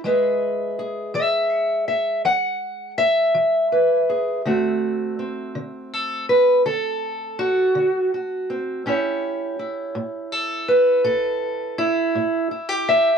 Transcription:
steel-string acoustic guitar
0.04 E3 G#3 G#4 B4 E5
0.79 G#4
1.14 E3 E5
1.52 C#5
1.88 E5
2.25 E3 F#5
2.98 E5
3.35 E3
3.72 B4
4.10 G#4
4.45 D3 A3 C4 F#4
5.19 C4
5.55 D3
5.93 A4
6.29 B4
6.65 D3 A4
7.39 F#4
7.75 D3
8.14 F#4
8.50 C4
8.86 A2 C#4 E4 G4 C#5
9.59 E4
9.95 A2
10.32 A4
10.68 B4
11.04 A2 A4
11.78 E4
12.15 A2
12.51 E4
12.69 G4
12.89 E5

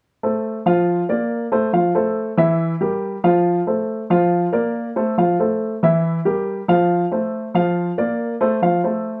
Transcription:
upright piano
0.23 A3 A4 C5
0.66 F3 F4 F5
1.09 A#3 A#4 D5
1.52 A3 A4 C5
1.73 F3 F4 F5
1.95 A3 A4 C5
2.38 E3 E4 E5
2.81 G3 G4 A#4
3.24 F3 F4 F5
3.67 A3 A4 C5
4.10 F3 F4 F5
4.53 A#3 A#4 D5
4.96 A3 A4 C5
5.18 F3 F4 F5
5.40 A3 A4 C5
5.83 E3 E4 E5
6.25 G3 G4 A#4
6.68 F3 F4 F5
7.11 A3 A4 C5
7.54 F3 F4 F5
7.98 A#3 A#4 D5
8.41 A3 A4 C5
8.62 F3 F4 F5
8.84 A3 A4 C5

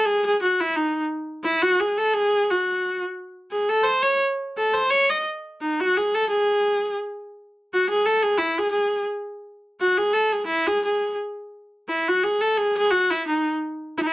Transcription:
viola
0.05 G#4
0.26 G#4
0.42 F#4
0.60 E4
0.76 D#4
1.44 E4
1.62 F#4
1.80 G#4
1.98 A4
2.13 G#4
2.50 F#4
3.51 G#4
3.69 A4
3.83 C5
4.02 C#5
4.57 A4
4.74 C5
4.90 C#5
5.10 D#5
5.61 D#4
5.80 F#4
5.97 G#4
6.14 A4
6.29 G#4
7.73 F#4
7.89 G#4
8.06 A4
8.23 G#4
8.38 E4
8.58 G#4
8.71 G#4
9.80 F#4
9.98 G#4
10.13 A4
10.32 G#4
10.46 E4
10.67 G#4
10.84 G#4
11.88 E4
12.08 F#4
12.24 G#4
12.41 A4
12.57 G#4
12.77 G#4
12.91 F#4
13.10 E4
13.27 D#4
13.98 E4
14.02 D#4
14.07 E4

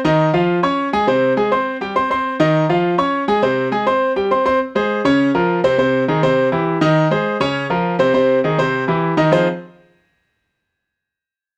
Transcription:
grand piano
0.04 D#3 D#4 D#5
0.34 F3 F4 F5
0.63 C#4 C#5 C#6
0.93 G#3 G#4 G#5
1.07 C3 C4 C5
1.37 G#3 G#4 G#5
1.52 C4 C5 C6
1.81 G3 G4 G5
1.96 C4 C5 C6
2.10 C4 C5 C6
2.40 D#3 D#4 D#5
2.69 F3 F4 F5
2.98 C#4 C#5 C#6
3.28 G#3 G#4 G#5
3.42 C3 C4 C5
3.71 G#3 G#4 G#5
3.87 C4 C5 C6
4.16 G3 G4 G5
4.31 C4 C5 C6
4.46 C4 C5 C6
4.75 G#3 G#4 C5
5.05 C#3 C#4 C#5
5.34 F3 F4 A#4
5.64 C3 C4 C5
5.78 C3 C4 C5
6.08 D#3 D#4 G#4
6.23 C3 C4 C5
6.52 E3 E4 G4
6.81 D#3 D#4 D#5
7.11 G#3 G#4 C5
7.40 C#3 C#4 C#5
7.70 F3 F4 A#4
7.99 C3 C4 C5
8.14 C3 C4 C5
8.44 D#3 D#4 G#4
8.58 C3 C4 C5
8.88 E3 E4 G4
9.17 D#3 D#4 D#5
9.32 F3 C4 D#4 F4 G#4 C5

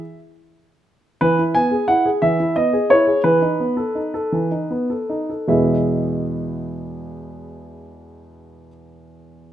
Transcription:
grand piano
Already playing: E5
1.21 E3 B4
1.39 E4
1.55 B3 G#5
1.71 G#4
1.88 E4 F#5
2.06 G#4
2.22 E3 E5
2.40 E4
2.56 B3 D#5
2.73 G#4
2.90 E4 C#5
3.07 G#4
3.24 E3 B4
3.42 D#4
3.60 B3
3.77 A4
3.95 D#4
4.14 A4
4.32 E3
4.51 D#4
4.70 B3
4.90 A4
5.09 D#4
5.30 A4
5.48 E2 B2 G#3 B3 E4 G#4 E5

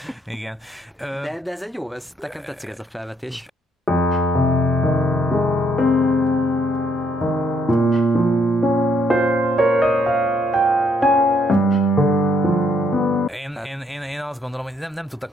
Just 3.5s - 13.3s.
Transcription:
grand piano
3.88 F2
4.35 C3
4.83 D#3
5.31 G#3
5.78 C4
7.21 D#3
7.68 A#2
8.15 F3
8.63 C#4
9.10 F4 C5
9.58 A#4 C#5
9.82 D#5
10.06 F5
10.54 G5
11.02 C#4 G#5
11.50 G2
11.97 D3
12.44 F3
12.92 B3

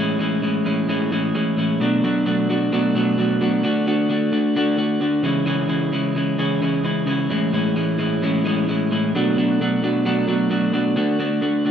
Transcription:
clean electric guitar
Already playing: A2 E3 G#3
0.00 C#4 E4
0.19 A2 E3 G#3 C#4 E4
0.42 A2 E3 G#3 C#4 E4
0.65 A2 E3 G#3 C#4 E4
0.88 A2 E3 G#3 C#4 E4
1.11 A2 E3 G#3 C#4 E4
1.34 A2 E3 G#3 C#4 E4
1.57 A2 E3 G#3 C#4 E4
1.80 B2 F#3 A3 D4 F#4
2.03 B2 F#3 A3 D4 F#4
2.25 B2 F#3 A3 D4 F#4
2.49 B2 F#3 A3 D4 F#4
2.72 B2 F#3 A3 D4 F#4
2.94 B2 F#3 A3 D4 F#4
3.18 B2 F#3 A3 D4 F#4
3.41 B2 F#3 A3 D4 F#4
3.63 D3 A3 D4 F#4
3.86 D3 A3 D4 F#4
4.09 D3 A3 D4 F#4
4.32 D3 A3 D4 F#4
4.56 D3 A3 D4 F#4
4.77 D3 A3 D4 F#4
5.00 D3 A3 D4 F#4
5.23 C#3 E3 G#3 C#4 E4
5.45 C#3 E3 G#3 C#4 E4
5.68 C#3 E3 G#3 C#4 E4
5.92 C#3 E3 G#3 C#4 E4
6.15 C#3 E3 G#3 C#4 E4
6.38 C#3 E3 G#3 C#4 E4
6.61 C#3 E3 G#3 C#4 E4
6.84 C#3 E3 G#3 C#4 E4
7.06 C#3 E3 G#3 C#4 E4
7.30 A2 E3 G#3 C#4 E4
7.52 A2 E3 G#3 C#4 E4
7.75 A2 E3 G#3 C#4 E4
7.98 A2 E3 G#3 C#4 E4
8.22 A2 E3 G#3 C#4 E4
8.45 A2 E3 G#3 C#4 E4
8.67 A2 E3 G#3 C#4 E4
8.91 A2 E3 G#3 C#4 E4
9.15 B2 F#3 A3 D4 F#4
9.37 B2 F#3 A3 D4 F#4
9.60 B2 F#3 A3 D4 F#4
9.82 B2 F#3 A3 D4 F#4
10.05 B2 F#3 A3 D4 F#4
10.27 B2 F#3 A3 D4 F#4
10.50 B2 F#3 A3 D4 F#4
10.72 B2 F#3 A3 D4 F#4
10.96 D3 A3 D4 F#4
11.19 D3 A3 D4 F#4
11.41 D3 A3 D4 F#4
11.65 D3 A3 D4 F#4

